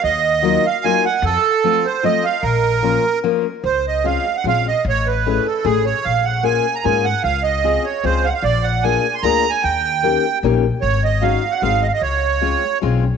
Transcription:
<<
  \new Staff \with { instrumentName = "Accordion" } { \time 3/4 \key bes \minor \tempo 4 = 150 ees''4. f''8 aes''8 ges''8 | a'4. c''8 ees''8 f''8 | bes'2 r4 | \key des \major c''8 ees''8 f''8. ges''16 f''8 ees''8 |
cis''8 ces''4 a'8 gis'8 cis''8 | f''8 ges''8 aes''8. bes''16 aes''8 ges''8 | f''8 ees''4 des''8 c''8 f''32 ges''32 f''16 | d''8 ges''8 aes''8. c'''16 \tuplet 3/2 { bes''4 aes''8 } |
g''2 r4 | des''8 ees''8 f''8. ges''16 f''8 ees''32 f''32 ees''16 | des''2 r4 | }
  \new Staff \with { instrumentName = "Steel-string acoustic guitar" } { \time 3/4 \key bes \minor r4 <ges bes ees' f'>8 r8 <ges bes ees' f'>8 r8 | r4 <f a c' f'>8 r8 <f a c' f'>8 r8 | r4 <f bes des' f'>8 r8 <f bes des' f'>8 r8 | \key des \major r4 <aes c' des' f'>8 r8 <aes c' des' f'>8 r8 |
r4 <a cis' e' gis'>8 r8 <a cis' e' gis'>8 r8 | r4 <bes des' f' aes'>8 r8 <bes des' f' aes'>8 r8 | r4 <c' des' f' aes'>8 r8 <c' des' f' aes'>8 r8 | r4 <bes d' f' aes'>8 r8 <bes d' f' aes'>8 r8 |
r4 <bes des' ees' g'>8 r8 <bes des' ees' g'>8 r8 | r4 <aes des' ees' ges'>8 r8 <aes c' ees' ges'>8 r8 | r4 <aes c' des' f'>8 r8 <aes c' des' f'>8 r8 | }
  \new Staff \with { instrumentName = "Upright bass" } { \clef bass \time 3/4 \key bes \minor ees,2 r4 | f,8 r2 r8 | bes,,2 r4 | \key des \major des,2 bes,,4 |
a,,2 a,,4 | bes,,2 aes,4 | des,2 des,4 | bes,,2 d,4 |
ees,2 bes,,4 | aes,,2 aes,,4 | des,2 ces,4 | }
>>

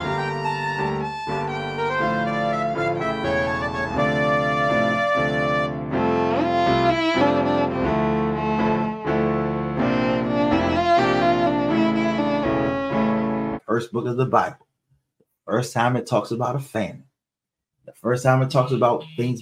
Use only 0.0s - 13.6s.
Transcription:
<<
  \new Staff \with { instrumentName = "Bandoneon" } { \time 4/4 \key d \minor \tempo 4 = 123 f''16 g''8 a''4 r4. r16 bes'16 c''16~ | c''8 d''8 e''8 f''8 e''8 cis''8. d''16 cis''8 | d''2.~ d''8 r8 | r1 |
r1 | r1 | r1 | }
  \new Staff \with { instrumentName = "Violin" } { \time 4/4 \key d \minor bes''2 a''4 g''4 | f''2 g''4 a''4 | f''2.~ f''8 r8 | a4 f'4 \tuplet 3/2 { e'4 d'8~ d'16 d'8. c'8 } |
a4 a4. r4. | c'4 d'8 e'8 f'8 g'8 f'8 d'8 | e'8 e'8 d'8 cis'2 r8 | }
  \new Staff \with { instrumentName = "Grand piano" } { \clef bass \time 4/4 \key d \minor << { <g,, g, d g bes g'>4. <d, d g bes g'>8 r8 <g,, g, d g bes g'>4. | <a,, a, d f a f'>4. <a,, a, d f a f'>8 <a,, a, cis e a e'>8 <e,, e, cis e a e'>4. | <d, c d f a d'>4. <a,, a, c f a d'>8 r8 <d, c d f a d'>4. | <f, c f g a f'>4. <c, c g a f'>8 r8 <f, c f g a f'>4. |
<d, d f a e'>4. <a,, a, d f a e'>8 r8 <d, d f a e'>4. | <bes,, bes, c f bes d'>4. <f,, f, c f bes d'>8 r8 <bes,, bes, c f bes d'>4. | <a,, a, cis e a e'>4. <e,, e, cis e a e'>8 r8 <a,, a, cis e a e'>4. | } \\ { r1 | r2. r8 r32 b,,32 c,32 cis,32 | r1 | r2. r8 r32 b,,32 c,32 cis,32 |
r1 | r1 | r2. r8 r32 d,32 ees,32 r32 | } >> }
>>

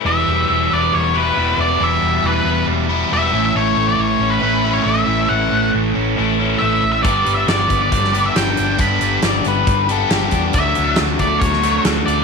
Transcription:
<<
  \new Staff \with { instrumentName = "Lead electric guitar" } { \time 4/4 \key e \dorian \tempo 4 = 137 e''4. d''8 cis''8 b'4 d''8 | e''4 b'4 r4 e''8. e''16 | cis''8. d''16 cis''8. b'4 cis''16 e''4 | fis''4 r2 e''8. e''16 |
d''8. e''16 d''8. d''4 e''16 g''4 | b''4 r2. | e''4 r8 d''8 cis''4 r8 d''8 | }
  \new Staff \with { instrumentName = "Lead electric guitar" } { \time 4/4 \key e \dorian r1 | r1 | r1 | r1 |
r1 | r4 d''8 b'4 a'8 g'8. r16 | r1 | }
  \new Staff \with { instrumentName = "Overdriven electric guitar" } { \clef bass \time 4/4 \key e \dorian <e, b, e g b e'>2~ <e, b, e g b e'>8 <e, b, e g b e'>8 <e, b, e g b e'>4 | <e, b, e g b e'>2~ <e, b, e g b e'>8 <e, b, e g b e'>8 <e, b, e g b e'>8 <a, e a cis' e'>8~ | <a, e a cis' e'>2 <a, e a cis' e'>8 <a, e a cis' e'>4 <a, e a cis' e'>8~ | <a, e a cis' e'>2 <a, e a cis' e'>8 <a, e a cis' e'>4 r8 |
<g, d g b d' g'>2~ <g, d g b d' g'>8 <g, d g b d' g'>8 <g, d g b d' g'>4 | <g, d g b d' g'>2~ <g, d g b d' g'>8 <g, d g b d' g'>8 <g, d g b d' g'>4 | <d fis a d' fis'>2~ <d fis a d' fis'>8 <d fis a d' fis'>8 <d fis a d' fis'>4 | }
  \new Staff \with { instrumentName = "Overdriven electric guitar" } { \clef bass \time 4/4 \key e \dorian e8 g8 e8 b8 g8 b8 g8 e'8 | e8 g8 e8 b8 g8 b8 g8 a,8 | a,8 a8 e8 cis'8 a8 cis'8 a8 e'8 | a,8 a8 e8 cis'8 a8 cis'8 a8 e'8 |
g,8 g8 d8 b8 g8 b8 g8 d'8 | g,8 g8 d8 b8 g8 b8 g8 d'8 | d8 fis8 d8 a8 fis8 a8 fis8 d'8 | }
  \new Staff \with { instrumentName = "Fingered electric bass" } { \clef bass \time 4/4 \key e \dorian e,,8 e,,8 e,,8 e,,8 e,,4 e,,8 e,,8 | e,,8 e,,8 e,,8 e,,8 e,,4 e,,8 a,,8 | a,,8 a,,8 a,,8 a,,8 a,,4 a,,8 a,,8 | a,,8 a,,8 a,,8 a,,8 a,,4 a,,8 a,,8 |
g,,8 g,,8 g,,8 g,,8 g,,4 g,,8 g,,8 | g,,8 g,,8 g,,8 g,,8 g,,4 g,,8 e,8 | d,8 d,8 d,8 d,8 d,4 d,8 d,8 | }
  \new DrumStaff \with { instrumentName = "Drums" } \drummode { \time 4/4 r4 r4 r4 r4 | r4 r4 r4 r4 | r4 r4 r4 r4 | r4 r4 r4 r4 |
<hh bd>8 hh8 <hh sn>8 <hh bd>8 <hh bd>16 sn16 hh8 <hh sn>8 hh8 | <hh bd>8 hh8 <hh sn>8 hh8 <hh bd>8 hh8 <hh sn>8 <hh bd>8 | <hh bd>8 hh8 <hh sn>8 <hh bd>8 <hh bd>16 sn16 <hh sn>8 <hh sn>8 hh8 | }
>>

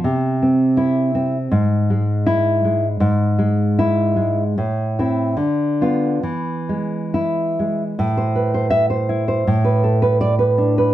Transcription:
\new Staff \with { instrumentName = "Nylon-string guitar" } { \time 2/4 \key c \major \tempo 4 = 79 << { r4 e'4 | \key e \phrygian r4 e'4 | r4 e'4 | r8 e'8 r8 f'8 |
r4 e'4 | r4 e''8 r8 | r4 d''8 r8 | } \\ { c8 c'4 c'8 | gis,8 gis4 gis8 | gis,8 gis4 gis8 | a,8 c'8 d8 b8 |
e8 gis4 gis8 | a,16 c''16 b'16 c''8 c''16 e'16 c''16 | a,16 b'16 a'16 b'8 b'16 d'16 b'16 | } >> }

